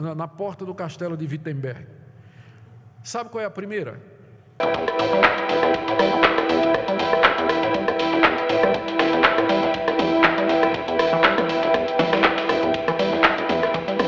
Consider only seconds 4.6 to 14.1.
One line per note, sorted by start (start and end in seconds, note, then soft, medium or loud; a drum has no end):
4.60 4.81 D1 loud
4.60 4.69 E1 medium
4.60 14.07 E4 medium
4.60 14.07 B4 medium
4.60 14.07 E5 medium
4.60 14.07 G5 medium
4.60 closed hi-hat soft
4.74 4.86 E2 medium
4.74 kick loud
4.74 closed hi-hat medium
4.74 ride medium
4.88 cross-stick medium
4.88 closed hi-hat medium
4.99 5.19 E1 medium
4.99 5.07 A2 medium
4.99 open hi-hat loud
4.99 ride medium
5.13 5.22 G3 medium
5.13 snare soft
5.24 5.29 E2 medium
5.24 kick loud
5.24 cross-stick medium
5.24 snare loud
5.24 clap loud
5.24 closed hi-hat medium
5.24 ride medium
5.38 closed hi-hat soft
5.49 5.57 E1 medium
5.49 5.69 E1 medium
5.49 snare medium
5.49 open hi-hat medium
5.49 ride medium
5.63 5.72 E2 medium
5.63 cross-stick medium
5.63 snare soft
5.63 closed hi-hat soft
5.74 kick loud
5.74 closed hi-hat medium
5.74 ride medium
5.88 5.94 A2 medium
5.88 snare medium
5.88 closed hi-hat medium
5.99 6.19 E1 medium
5.99 6.11 G3 medium
5.99 cross-stick medium
5.99 open hi-hat loud
5.99 ride medium
6.13 6.17 E2 medium
6.24 kick loud
6.24 snare loud
6.24 clap loud
6.24 closed hi-hat medium
6.24 ride medium
6.38 6.44 E1 medium
6.38 cross-stick medium
6.38 snare soft
6.38 closed hi-hat soft
6.49 6.60 E1 medium
6.49 6.61 E2 medium
6.49 open hi-hat medium
6.49 ride medium
6.63 6.81 D1 loud
6.63 closed hi-hat soft
6.63 ride soft
6.74 6.82 A2 medium
6.74 kick loud
6.74 cross-stick medium
6.74 closed hi-hat medium
6.74 ride medium
6.88 6.97 G3 medium
6.88 closed hi-hat medium
6.99 7.19 E1 loud
6.99 7.04 E2 medium
6.99 open hi-hat loud
6.99 ride medium
7.13 cross-stick medium
7.24 7.32 E1 medium
7.24 kick loud
7.24 snare loud
7.24 clap loud
7.24 closed hi-hat medium
7.24 ride medium
7.38 7.48 E2 medium
7.38 closed hi-hat soft
7.49 7.69 E1 medium
7.49 cross-stick medium
7.49 open hi-hat medium
7.49 ride medium
7.63 7.69 A2 medium
7.63 snare soft
7.63 closed hi-hat soft
7.74 7.86 G3 medium
7.74 kick loud
7.74 closed hi-hat medium
7.74 ride medium
7.88 7.92 E2 medium
7.88 cross-stick medium
7.88 closed hi-hat soft
7.99 8.19 E1 loud
7.99 open hi-hat loud
7.99 ride medium
8.13 8.19 E1 medium
8.13 snare soft
8.24 8.36 E2 medium
8.24 kick loud
8.24 cross-stick medium
8.24 snare loud
8.24 clap loud
8.24 closed hi-hat medium
8.24 ride medium
8.38 closed hi-hat soft
8.49 8.60 E1 medium
8.49 8.57 A2 medium
8.49 open hi-hat medium
8.49 ride medium
8.63 8.81 D1 loud
8.63 8.73 G3 medium
8.63 cross-stick medium
8.63 closed hi-hat soft
8.74 8.79 E2 medium
8.74 kick loud
8.74 closed hi-hat medium
8.74 ride medium
8.88 snare soft
8.88 closed hi-hat soft
8.99 9.19 E1 loud
8.99 9.07 E1 medium
8.99 cross-stick medium
8.99 snare loud
8.99 open hi-hat loud
8.99 ride medium
9.13 9.22 E2 medium
9.13 snare soft
9.13 closed hi-hat soft
9.24 kick loud
9.24 snare loud
9.24 clap loud
9.24 closed hi-hat medium
9.24 ride medium
9.38 9.44 A2 medium
9.38 cross-stick medium
9.38 closed hi-hat soft
9.49 9.69 E1 medium
9.49 9.61 G3 medium
9.49 snare medium
9.49 open hi-hat medium
9.49 ride medium
9.63 9.67 E2 medium
9.63 snare soft
9.63 closed hi-hat soft
9.74 kick loud
9.74 closed hi-hat medium
9.74 ride medium
9.88 9.94 E1 medium
9.88 cross-stick medium
9.88 snare medium
9.88 closed hi-hat soft
9.99 10.19 E1 loud
9.99 10.11 E2 medium
9.99 open hi-hat loud
9.99 mid tom medium
9.99 ride medium
10.24 10.29 E3 loud
10.24 kick loud
10.24 cross-stick medium
10.24 snare loud
10.24 clap loud
10.24 closed hi-hat medium
10.24 ride medium
10.38 10.47 G3 medium
10.38 snare soft
10.38 closed hi-hat soft
10.49 10.60 E1 medium
10.49 10.54 E2 medium
10.49 open hi-hat medium
10.49 ride medium
10.63 10.81 D1 loud
10.63 cross-stick medium
10.63 closed hi-hat soft
10.63 ride soft
10.74 10.82 E1 medium
10.74 kick loud
10.74 closed hi-hat medium
10.74 ride medium
10.88 10.97 E2 medium
10.88 closed hi-hat soft
10.99 11.19 E1 loud
10.99 cross-stick medium
10.99 open hi-hat loud
10.99 ride medium
11.13 11.17 E3 loud
11.24 11.36 G3 medium
11.24 kick loud
11.24 snare loud
11.24 clap loud
11.24 closed hi-hat medium
11.24 ride medium
11.38 11.42 E2 medium
11.38 cross-stick medium
11.38 closed hi-hat soft
11.38 mid tom medium
11.49 11.69 E1 medium
11.49 open hi-hat medium
11.49 ride medium
11.63 11.69 E1 medium
11.63 snare medium
11.63 closed hi-hat soft
11.74 11.86 E2 medium
11.74 kick loud
11.74 cross-stick medium
11.74 closed hi-hat medium
11.74 ride medium
11.88 closed hi-hat soft
11.99 12.19 E1 loud
11.99 12.04 E3 loud
11.99 snare loud
11.99 open hi-hat loud
11.99 mid tom medium
11.99 ride medium
12.13 12.22 G3 medium
12.13 cross-stick medium
12.13 snare loud
12.13 ride medium
12.24 12.29 E2 medium
12.24 kick loud
12.24 snare loud
12.24 clap loud
12.24 closed hi-hat medium
12.24 ride medium
12.38 snare loud
12.38 closed hi-hat soft
12.38 ride medium
12.49 12.57 E1 medium
12.49 12.60 E1 medium
12.49 cross-stick medium
12.49 open hi-hat medium
12.49 ride medium
12.63 12.81 D1 loud
12.63 12.72 E2 medium
12.63 closed hi-hat soft
12.74 kick loud
12.74 closed hi-hat medium
12.74 ride medium
12.88 12.92 E3 loud
12.88 cross-stick medium
12.88 closed hi-hat medium
12.99 13.19 E1 medium
12.99 13.11 G3 medium
12.99 open hi-hat loud
12.99 ride medium
13.13 13.17 E2 medium
13.13 snare soft
13.24 kick loud
13.24 cross-stick medium
13.24 snare loud
13.24 clap loud
13.24 closed hi-hat medium
13.24 ride medium
13.38 13.44 E1 medium
13.38 closed hi-hat medium
13.49 13.69 E1 loud
13.49 13.61 E2 medium
13.49 snare medium
13.49 open hi-hat medium
13.49 mid tom medium
13.49 ride medium
13.63 cross-stick medium
13.63 snare soft
13.63 closed hi-hat soft
13.74 13.79 E3 loud
13.74 kick loud
13.74 closed hi-hat medium
13.74 ride medium
13.88 13.97 G3 medium
13.88 snare soft
13.88 closed hi-hat medium
13.99 14.07 E1 loud
13.99 14.04 E2 medium
13.99 cross-stick medium
13.99 open hi-hat loud
13.99 mid tom medium
13.99 ride medium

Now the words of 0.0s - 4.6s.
na porta do castelo de Wittenberg. Sabe qual é a primeira?